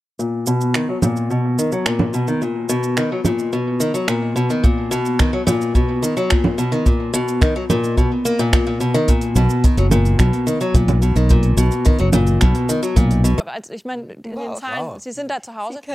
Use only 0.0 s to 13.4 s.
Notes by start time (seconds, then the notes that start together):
0.19 A#2, shaker
0.47 B2, shaker
0.61 shaker
0.74 D#3, finger snap, shaker
0.89 F#3
1.02 A#2, low conga, shaker
1.16 shaker
1.30 B2, shaker
1.59 D#3, shaker
1.72 F#3, shaker
1.86 A#2, finger snap, shaker
1.99 low conga
2.14 B2, shaker
2.28 D#3, shaker
2.42 A#2, shaker
2.69 B2, shaker
2.83 shaker
2.97 D#3, finger snap, shaker
3.12 F#3
3.25 A#2, low conga, shaker
3.39 shaker
3.53 B2, shaker
3.80 D#3, shaker
3.94 F#3, shaker
4.08 A#2, finger snap, shaker
4.36 B2, shaker
4.50 D#3, shaker
4.64 A#2, kick, shaker
4.91 B2, shaker
5.05 shaker
5.19 D#3, finger snap, kick, shaker
5.33 F#3
5.47 A#2, low conga, shaker
5.61 shaker
5.75 B2, kick, shaker
6.02 D#3, shaker
6.17 F#3, shaker
6.30 A#2, finger snap, kick, shaker
6.44 low conga
6.58 B2, shaker
6.72 D#3, shaker
6.86 A#2, kick, shaker
7.14 B2, shaker
7.28 shaker
7.41 D#3, finger snap, kick, shaker
7.56 F#3
7.70 A#2, low conga, shaker
7.84 shaker
7.97 B2, kick, shaker
8.25 A#3, shaker
8.39 A#2, shaker
8.53 A#2, finger snap, kick, shaker
8.67 A#2
8.80 B2, shaker
8.94 D#3, shaker
9.08 A#2, kick, open hi-hat, shaker
9.21 open hi-hat
9.35 B1 B2, shaker
9.50 shaker
9.64 D#3, kick, open hi-hat, shaker
9.77 F#1 F#3, open hi-hat
9.91 A#2, low conga, shaker
10.05 open hi-hat, shaker
10.19 B1 B2, finger snap, kick, open hi-hat, shaker
10.33 open hi-hat
10.47 D#3, shaker
10.61 F#3, shaker
10.74 B1 A#2, kick, open hi-hat, shaker
10.88 open hi-hat, low conga
11.02 B2, shaker
11.16 B1 D#3, open hi-hat, shaker
11.29 A#2, kick, open hi-hat, shaker
11.43 open hi-hat
11.57 B1 B2, shaker
11.71 shaker
11.85 D#3, kick, open hi-hat, shaker
11.99 F#1 F#3, open hi-hat
12.13 A#2, low conga, shaker
12.27 open hi-hat, shaker
12.41 B1 B2, finger snap, kick, open hi-hat, shaker
12.55 open hi-hat
12.69 D#3, shaker
12.83 F#3, shaker
12.96 B1 A#2, kick, open hi-hat, shaker
13.11 open hi-hat
13.24 B2, shaker